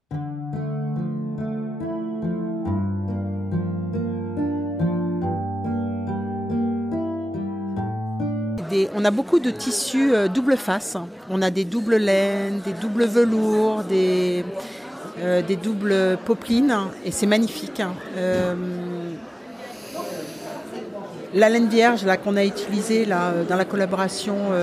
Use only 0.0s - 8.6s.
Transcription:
steel-string acoustic guitar
0.11 D3
0.53 A3
0.96 F3
1.38 A3
1.80 E4
2.22 F3
2.65 G2
3.08 A#3
3.51 F3
3.93 A#3
4.37 D4
4.79 F3
5.21 G2
5.64 A#3
6.07 G3
6.50 A#3
6.91 E4
7.34 G3
7.76 A2
8.20 D4

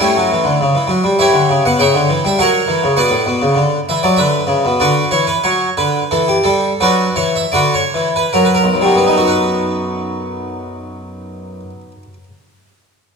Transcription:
harpsichord
0.00 G3 A3 C#4 E4
0.16 F#3
0.32 E3
0.44 D3
0.61 C#3
0.75 E3
0.87 F#3
1.04 G3
1.19 E3 G4 C#5 E5
1.33 D3
1.49 C#3
1.65 B2 F#5
1.79 C#3 C#5 E5 G5
1.94 D3
2.09 E3
2.25 G3 E5
2.39 F#3 A#4 C#5 F#5
2.68 E3
2.84 C#3
2.97 B2 B4 D5 F#5
3.10 A2
3.26 B2
3.42 C#3
3.55 D3
3.89 E3 E5
4.03 F#3 D5
4.17 D3 B4 E5
4.47 C#3
4.65 B2
4.80 D3 F#4 B4 D5
5.11 E3 C#5
5.27 B4
5.44 F#3 C#5
5.77 D3 B4
6.11 E3 A4
6.28 G4
6.44 G3 A4
6.80 F#3 D4 F#4 B4
7.16 E3 C#5
7.36 E5
7.52 D3 F#4 B4 D5
7.74 C#5
7.94 E3
8.16 B4
8.33 F#3 A#4
8.45 B4
8.55 A#4
8.64 B1
8.74 F#2
8.81 F#3 G3
8.95 B3
9.06 D#4
9.17 F#4
9.28 B4

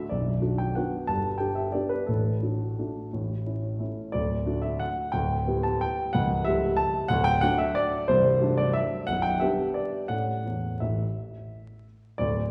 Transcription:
grand piano
0.09 B0 B1 D5
0.41 D4 F#4
0.58 G5
0.75 B3 D4 F#4 F#5
1.07 G1 G2 A5
1.38 D4 G4 G5
1.55 E5
1.72 B3 D4 G4 D5
1.89 B4
2.06 A1 A2 A4
2.43 D4 F#4
2.79 A3 D4 F#4
3.13 A1 A2
3.46 C#4 E4
3.79 A3 C#4 E4
4.12 D1 D2 D5
4.46 A3 D4 F#4
4.62 E5
4.79 F#5
5.12 D1 D2 G5
5.47 G3 B3 E4
5.63 A5
5.81 G5
6.13 C#1 C#2 F#5
6.44 G3 A3 E4 E5
6.77 A5
7.08 D1 D2 F#5
7.24 G5
7.41 F#3 A3 D4 F#5
7.58 E5
7.75 D5
8.08 C1 C2 C5
8.41 F#3 A3 D4
8.57 D5
8.73 E5
9.07 B0 B1 F#5
9.22 G5
9.40 G3 B3 D4 E5
9.74 D5
10.08 A2 C#4 A4 F#5
10.45 E2
10.80 A1 E5
12.18 D1 D2 D5

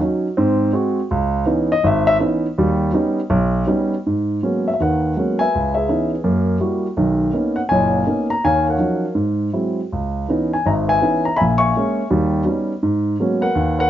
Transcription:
grand piano
0.00 F#3 C#4 D#4
0.37 G#2 C4
0.73 G#3 C4 F#4
1.11 C#2
1.46 E3 B3 C#4 D#4
1.72 D#5
1.84 G#1 E5
2.07 E5
2.19 E3 B3 C#4 D#4
2.58 D#2 G3
2.93 G3 B3 C#4 D#4
3.30 B1
3.67 G3 B3 C#4 D#4
4.06 G#2
4.43 F#3 G#3 A#3 B3 C#4
4.68 E5
4.74 E5
4.80 D#2 D#3 A#4 B4 F#5
5.17 F#3 G#3 A#3 B3 C#4
5.39 B4 E5 G#5
5.55 C#2
5.75 G#4 B4 E5
5.89 E3 B3 C#4 D#4
6.24 F#2 A#3
6.60 G3 A#3 E4 F#4
6.97 B1 D#3
7.33 A#3 B3 C#4 D#4
7.56 F#5
7.69 F#1 A#2 C#5 D#5 G#5
8.07 A#3 B3 C#4 D#4
8.30 A#5
8.44 D#2 C#5 F5 G#5
8.69 A#4 C#5 F#5
8.78 F3 F#3 C#4 D#4
9.15 G#2
9.53 F#3 G#3 C4 E4
9.93 C#2
10.29 E3 B3 C#4 D#4
10.53 G#5
10.66 G#1 D#5 E5 A#5
10.88 B4 E5 G#5
11.02 E3 B3 C#4 D#4
11.25 A#5
11.36 E5 G#5 B5
11.41 A#1 A#2
11.58 E5 G#5 C#6
11.76 G#3 A#3 C#4
12.11 D#2 G3
12.45 G3 B3 C#4 D#4
12.83 G#2
13.20 F#3 G#3 A#3 B3 C#4
13.41 A#4 B4 F#5
13.55 D#2
13.79 A#4 B4 F#5

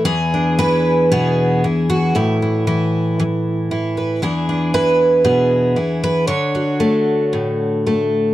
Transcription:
twelve-string acoustic guitar
Already playing: E3
0.05 E2 G#4
0.34 D4
0.59 E3 B4
1.12 B2 G#4
1.64 E3
1.90 F#4
2.15 A2 E3 E4
2.42 E3
2.67 E3
3.19 E3
3.71 E3
3.97 B4
4.22 E2 E3 D4 G#4
4.49 D4
4.74 E3 B4
5.25 B2 G#4
5.76 E3
6.04 B4
6.27 D3 C#5
6.55 F#4
6.80 A3
7.33 A2
7.87 A3

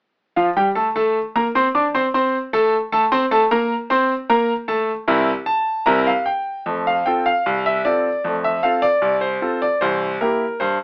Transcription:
grand piano
0.36 F3 F4 F5
0.57 G3 G4 G5
0.75 A3 A4 A5
0.96 A3 A4 A5
1.36 A#3 A#4 A#5
1.55 C4 C5 C6
1.75 D4 D5 D6
1.94 C4 C5 C6
2.14 C4 C5 C6
2.53 A3 A4 A5
2.92 A3 A4 A5
3.12 C4 C5 C6
3.31 A3 A4 A5
3.51 A#3 A#4 A#5
3.90 C4 C5 C6
4.30 A#3 A#4 A#5
4.68 A3 A4 A5
5.08 C2 C4 E4 A#4
5.46 A5
5.86 C2 C4 E4 A#4 A#5
6.07 F5
6.26 G5
6.66 F2 A3
6.87 F5
7.06 C4 F4 A4 G5
7.26 F5
7.46 C2
7.66 E5
7.85 C4 F4 A4 D5
8.24 F2 A3
8.44 E5
8.63 C4 F4 A4 F5
8.82 D5
9.02 C2
9.21 C5
9.42 C4 F4 A4
9.62 D5
9.81 C2 E3 C5
10.21 A#3 E4 G4 A#4
10.60 G2 C5

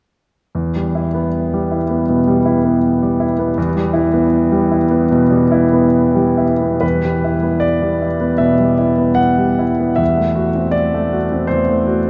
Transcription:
grand piano
0.55 E2
0.76 G3
0.95 E4
1.14 B3
1.53 G3
1.71 E4
1.90 B3
2.09 B2
2.27 G3
2.45 E4
2.65 B3
3.02 G3
3.20 E4
3.39 B3
3.58 E2
3.76 G3
3.93 E4
4.14 B3
4.52 G3
4.71 E4
4.91 B3
5.11 B2
5.31 G3
5.52 E4
5.73 B3
6.15 G3
6.38 E4
6.61 B3
6.81 E2 B4
7.04 G3
7.24 E4
7.43 B3
7.60 D5
7.82 G3
8.02 E4
8.21 B3
8.38 B2 E5
8.59 G3
8.78 E4
8.98 B3
9.15 F#5
9.38 G3
9.59 E4
9.80 B3
9.96 E2 E5
10.17 A3
10.36 F#4
10.55 C4
10.71 D5
10.94 A3
11.12 F#4
11.32 C4
11.47 E2 C5
11.69 A3
11.87 F#4

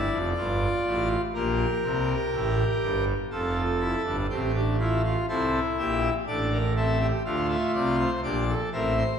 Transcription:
pipe organ
Already playing: E4 D5
0.12 F1 F2
0.36 G1 G2 F4
0.86 A1 A2
1.35 A#1 A#2 G4 A#4
1.84 C2 C3
2.33 A1 A2
2.82 G1 G2
3.31 F1 F2 F4 A4
3.80 E4
4.05 G1 G2 D4
4.30 A1 A2 C4 G4
4.55 D4
4.80 E4 F4
5.04 F4
5.28 C2 C3 E4 A4 C5
5.78 A#1 A#2 G4 E5
6.27 A1 A2 D4 A4 D5
6.52 A#4
6.76 C4 A4 E5
7.01 G4
7.25 D2 D3 A3 F4 F5
7.50 E5
7.75 C2 C3 D5
7.99 C5
8.23 A#1 A#2 D4 G4 D5
8.48 A4
8.73 A1 A2 C4 A#4 E5
8.98 C5

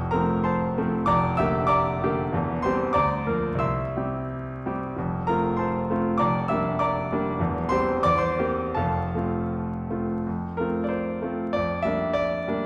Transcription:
grand piano
Already playing: F1 F2
0.11 F3 A3 C4 A#4 A#5
0.44 C5 A5 C6
0.78 F3 A3 C4
1.06 F1 F2 D5 A#5 D6
1.37 D3 A#3 G4 E5 E6
1.67 D5 A#5 D6
2.03 D3 A#3 G4
2.32 E1 E2
2.62 G3 C4 G4 C5 C6
2.93 D2 D5 A#5 D6
3.27 F3 A#3 A#4
3.55 C2
3.59 E5 C6 E6
3.96 G3 C4 G4
4.66 G3 C4 G4
4.96 F1 F2
5.27 A3 C4 F4 A#4 A#5
5.57 C5 A5 C6
5.90 A3 C4 F4
6.18 F1 F2 D5 A#5 D6
6.48 G3 A#3 D4 E5 E6
6.79 D5 A#5 D6
7.12 G3 A#3 D4
7.39 E1 E2
7.69 G3 C4 G4 C5 C6
8.03 E2 D5 D6
8.18 C5 C6
8.39 A#3 C4 G4
8.74 F1 F2 A4 F5 A5
9.15 A3 C4 F4
9.90 A3 C4 F4
10.27 F2
10.57 A3 C4 F4 A#4
10.84 D5
10.89 C5
11.22 A3 C4 F4
11.53 F2 D5
11.83 G3 A#3 D4 E5
12.13 D5
12.48 G3 A#3 D4

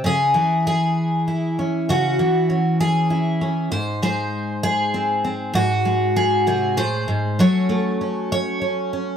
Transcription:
twelve-string acoustic guitar
0.04 C#3 G#4
0.34 E3
0.67 G#4
1.28 E4
1.59 C#4
1.89 C#3 F#4
2.19 E3
2.50 C#4
2.81 G#4
3.10 E4
3.41 C#4
3.72 G#2 C5
4.02 G#3 C5
4.63 G#4
4.94 C4
5.24 C4
5.54 G#2 F#4
5.85 G#3
6.16 G#4
6.47 C3 G#4
6.77 A2 C5
7.08 G#2
7.39 F#3 A3 C#4 C#5
7.69 A3
8.01 C#4
8.32 C#5
8.61 C#4
8.93 C#4

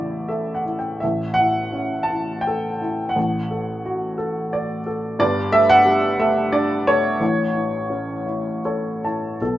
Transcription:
upright piano
Already playing: A1 A2 C#3 E4 D5 E5
0.28 A4 E5
0.54 F#5
0.66 E4
0.79 G5
1.00 A1 A2 E5
1.34 F#5
1.39 E4
1.73 C#4
2.03 A5
2.10 E4
2.41 G5
2.47 A4
2.81 E4
3.09 F#5
3.16 A1 A2
3.51 A4
3.85 F#4
4.18 A4
4.53 D5
4.86 A4
5.19 G1 G2 D5
5.52 A3 E5
5.70 F#5
5.85 G3
6.19 A3 E5
6.52 D4 D5
6.87 A3 C#5
7.20 A1 A2
7.55 E4
7.90 C#4
8.27 E4
8.65 A4 C#5
9.04 E4 A5
9.41 B1 B2 A4

